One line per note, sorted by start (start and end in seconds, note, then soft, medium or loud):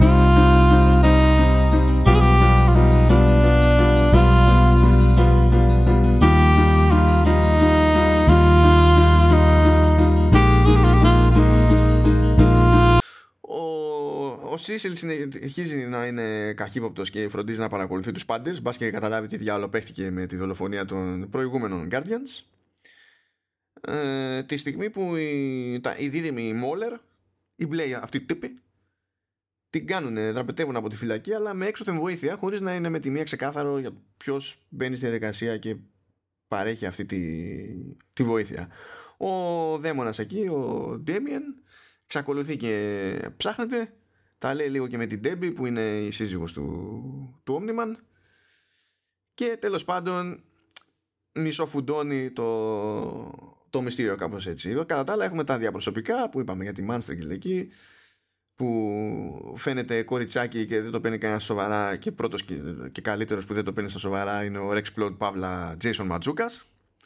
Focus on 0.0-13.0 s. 0.00 2.02 C2 loud
0.00 0.40 D#3 medium
0.00 0.27 G3 medium
0.00 0.27 C4 medium
0.00 0.17 C4 medium
0.00 0.35 D#4 medium
0.00 0.27 D#4 medium
0.00 1.00 F4 loud
0.19 0.52 C4 medium
0.36 0.62 G3 medium
0.36 0.62 C4 medium
0.36 0.69 D#4 medium
0.36 0.62 D#4 medium
0.53 0.85 C4 medium
0.70 0.96 G3 medium
0.70 0.96 C4 medium
0.70 1.36 D#4 medium
0.70 0.96 D#4 medium
0.87 1.02 C4 medium
1.02 1.30 G3 medium
1.02 1.19 C4 medium
1.02 1.30 C4 medium
1.02 1.76 D#4 loud
1.02 1.30 D#4 medium
1.20 1.53 C4 medium
1.37 1.64 G3 medium
1.37 1.64 C4 medium
1.37 1.71 D#4 medium
1.37 1.65 D#4 medium
1.54 1.88 C4 medium
1.72 1.98 G3 medium
1.72 1.98 C4 medium
1.72 2.13 D#4 medium
1.72 1.98 D#4 medium
1.89 2.13 C4 medium
2.06 4.09 B1 loud
2.06 3.09 F3 medium
2.06 2.32 G3 medium
2.06 2.33 B3 medium
2.06 2.33 F4 loud
2.06 2.16 G4 loud
2.14 2.21 G#4 medium
2.20 2.56 B3 medium
2.20 2.70 G4 loud
2.40 2.67 G3 medium
2.40 2.67 B3 medium
2.40 2.75 D4 medium
2.40 2.67 F4 medium
2.57 2.91 B3 medium
2.68 2.76 F4 medium
2.75 3.01 G3 medium
2.75 3.01 B3 medium
2.75 3.09 D#4 medium
2.75 3.02 F4 medium
2.92 3.26 B3 medium
3.09 4.13 F3 medium
3.09 3.36 G3 medium
3.09 3.35 B3 medium
3.09 4.16 D4 loud
3.09 3.36 F4 medium
3.27 3.61 B3 medium
3.43 3.70 B3 medium
3.43 3.78 D4 medium
3.43 3.70 F4 medium
3.62 3.95 B3 medium
3.78 4.04 G3 medium
3.78 4.05 B3 medium
3.78 4.47 D4 medium
3.78 4.05 F4 medium
3.96 4.30 B3 medium
4.12 6.17 B1 medium
4.12 5.17 F3 medium
4.12 4.39 G3 medium
4.12 4.39 B3 medium
4.12 4.39 F4 loud
4.12 4.91 F4 medium
4.31 4.65 B3 medium
4.47 4.73 G3 medium
4.47 4.74 B3 medium
4.47 4.82 D4 medium
4.47 4.74 F4 medium
4.66 4.99 B3 medium
4.83 5.09 G3 medium
4.83 5.09 B3 medium
4.83 5.51 D4 medium
4.83 5.09 F4 medium
5.00 5.34 B3 medium
5.17 6.21 F3 medium
5.17 5.43 G3 medium
5.17 5.43 B3 medium
5.17 5.44 F4 medium
5.35 5.68 B3 medium
5.52 5.78 G3 medium
5.52 5.78 B3 medium
5.52 5.85 D4 medium
5.52 5.78 F4 medium
5.69 6.03 B3 medium
5.86 6.13 G3 medium
5.86 6.13 B3 medium
5.86 6.28 D4 medium
5.86 6.13 F4 medium
6.04 6.28 B3 medium
6.21 8.24 D#2 medium
6.21 7.25 F3 medium
6.21 6.48 G3 medium
6.21 6.48 D#4 medium
6.21 6.48 F4 medium
6.21 6.92 G4 loud
6.38 6.72 A#3 medium
6.55 6.83 G3 medium
6.55 6.91 D#4 medium
6.55 6.83 D#4 medium
6.55 6.83 F4 medium
6.73 7.08 A#3 medium
6.91 7.17 G3 medium
6.91 7.59 D#4 medium
6.91 7.17 D#4 medium
6.91 7.25 F4 medium
6.91 7.17 F4 medium
7.08 7.42 A#3 medium
7.25 8.29 F3 medium
7.25 7.51 G3 medium
7.25 8.30 D#4 loud
7.25 7.51 D#4 medium
7.25 7.52 F4 medium
7.42 7.77 A#3 medium
7.60 7.86 G3 medium
7.60 7.95 D#4 medium
7.60 7.86 D#4 medium
7.60 7.86 F4 medium
7.77 8.11 A#3 medium
7.95 8.20 G3 medium
7.95 8.63 D#4 medium
7.95 8.20 D#4 medium
7.95 8.20 F4 medium
8.12 8.46 A#3 medium
8.27 10.28 D#2 loud
8.27 9.30 F3 medium
8.27 8.54 G3 medium
8.27 8.54 D#4 medium
8.27 9.34 F4 loud
8.27 8.55 F4 loud
8.46 8.80 A#3 medium
8.63 8.88 G3 medium
8.63 8.97 D#4 medium
8.63 8.89 D#4 medium
8.63 8.89 F4 medium
8.80 9.14 A#3 medium
8.96 9.22 G3 medium
8.96 9.22 D#4 medium
8.96 9.65 D#4 medium
8.96 9.22 F4 medium
9.14 9.48 A#3 medium
9.30 10.33 F3 medium
9.30 9.56 G3 medium
9.30 9.56 D#4 medium
9.30 10.08 D#4 medium
9.30 9.56 F4 loud
9.48 9.82 A#3 medium
9.64 9.90 G3 medium
9.64 9.90 D#4 medium
9.64 9.99 D#4 medium
9.64 9.90 F4 medium
9.83 10.16 A#3 medium
9.98 10.24 G3 medium
9.98 10.24 D#4 medium
9.98 10.66 D#4 medium
9.98 10.24 F4 medium
10.16 10.50 A#3 medium
10.32 12.34 A#1 loud
10.32 11.34 F3 medium
10.32 10.58 G#3 medium
10.32 10.58 A#3 medium
10.32 10.58 D#4 loud
10.32 10.67 G4 loud
10.50 10.83 A#3 medium
10.65 10.92 G#3 medium
10.65 10.93 A#3 medium
10.65 11.00 D#4 medium
10.65 10.93 D#4 medium
10.65 10.77 G#4 medium
10.75 10.86 G4 medium
10.84 11.17 A#3 medium
10.84 10.95 F4 medium
10.94 11.02 G4 medium
11.01 11.27 G#3 medium
11.01 11.27 A#3 medium
11.01 11.70 D#4 medium
11.01 11.27 D#4 medium
11.01 11.28 F4 medium
11.19 11.51 A#3 medium
11.31 11.40 F4 medium
11.35 12.38 F3 medium
11.35 11.61 G#3 medium
11.35 11.61 A#3 medium
11.35 11.61 D#4 medium
11.35 12.06 D#4 medium
11.53 11.87 A#3 medium
11.69 11.95 G#3 medium
11.69 11.96 A#3 medium
11.69 11.96 D#4 medium
11.69 12.05 D#4 medium
11.88 12.21 A#3 medium
12.04 12.30 G#3 medium
12.04 12.30 A#3 medium
12.04 12.30 D#4 medium
12.04 12.72 D#4 medium
12.22 12.54 A#3 medium
12.38 13.00 A#1 loud
12.38 13.00 F3 medium
12.38 12.64 G#3 medium
12.38 12.64 A#3 medium
12.38 12.65 D#4 loud
12.38 13.00 F4 loud
12.55 12.88 A#3 medium
12.72 12.98 G#3 medium
12.72 12.99 A#3 medium
12.72 13.00 D#4 medium
12.72 12.99 D#4 medium
12.89 13.00 A#3 medium